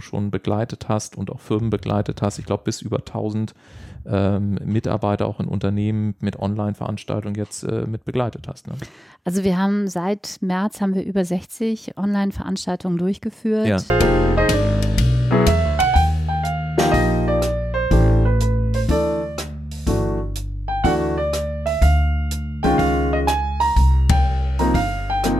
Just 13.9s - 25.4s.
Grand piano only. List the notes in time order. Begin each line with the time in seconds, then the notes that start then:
Already playing: F4 G#4 C5 F5
14.00 F3 A#3 D#4 G4
14.37 D#4 G#4 C5 D#5
14.53 D4 D5
15.31 F#3 B3 E4 G#4
15.47 E5
15.79 F#5
15.94 G5
16.28 G5
16.43 F5
16.77 F3 A#3 D#4 G4 F5
16.92 D#5
17.28 D5
17.74 C5
17.91 E3 A3 D4 G4
18.25 B4
18.41 B4
18.75 C5
18.89 E3 A3 D4 A4 D5
19.87 E3 A3 D4 F#4
20.68 G5
20.84 E3 A3 D4 F#4 F#5
21.18 D5
21.66 E5
21.82 F5
22.63 D#3 G#3 C#4 F4 G5
22.78 F5
23.13 D#5
23.27 G#5
23.60 A#5
24.10 G5
24.59 C3 F3 A#3 D#4 A#5
24.75 F5
25.10 G5
25.24 C3 F3 A#3 D#4